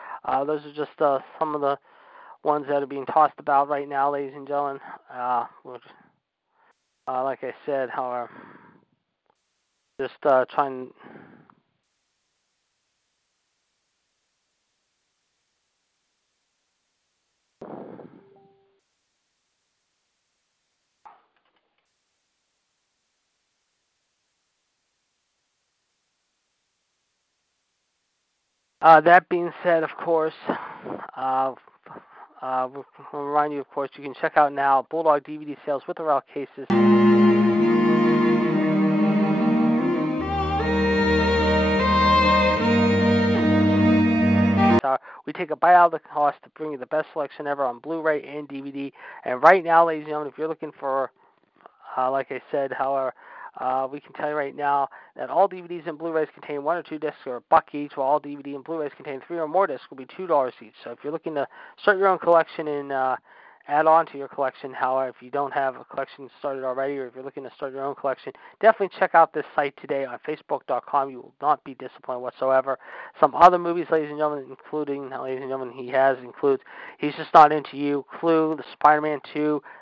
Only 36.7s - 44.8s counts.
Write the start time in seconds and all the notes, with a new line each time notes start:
Already playing: A#2
36.73 G#3 F4
37.60 D#3 A#3 F4
38.51 G3 D#4
38.96 G#3
39.38 A#3
39.80 C4 F4
39.95 D#4
40.21 D#2 G4
40.60 G3 D#4 A#4
41.00 D#2
41.40 G3 D#4
41.79 D#2 C5
42.20 G3 D#4
42.59 G2 A#3 D#4 A#4
42.99 A#3 D#4
43.39 G2 D#4
43.80 A#3 D#4
44.19 G2
44.56 A#3 D#4 G4
44.70 F4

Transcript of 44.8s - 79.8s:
Uh, we take a bite out of the cost to bring you the best selection ever on Blu-ray and DVD. And right now, ladies and gentlemen, if you're looking for, uh, like I said, however, uh, we can tell you right now that all DVDs and Blu-rays contain one or two discs or a buck each, while all DVD and Blu-rays contain three or more discs will be two dollars each. So if you're looking to start your own collection in uh, add on to your collection. However, if you don't have a collection started already, or if you're looking to start your own collection, definitely check out this site today on Facebook.com. You will not be disappointed whatsoever. Some other movies, ladies and gentlemen, including, ladies and gentlemen, he has includes He's Just Not Into You, Clue, The Spider-Man 2,